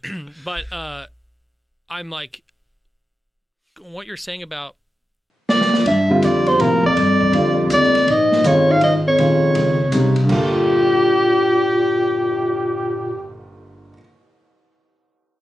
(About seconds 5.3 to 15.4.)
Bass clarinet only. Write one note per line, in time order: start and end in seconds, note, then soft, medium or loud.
5.86 6.26 G2 medium
6.24 6.50 F2 medium
6.48 6.63 E2 medium
6.62 6.85 D2 medium
6.86 7.68 F2 medium
7.72 8.12 F2 medium
8.10 8.48 G#2 medium
8.47 8.72 F2 medium
8.70 8.82 G#2 medium
8.82 8.93 G#2 medium
9.06 10.13 F2 medium
10.29 13.26 A#2 medium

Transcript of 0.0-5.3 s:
but uh, I'm like, what you're saying about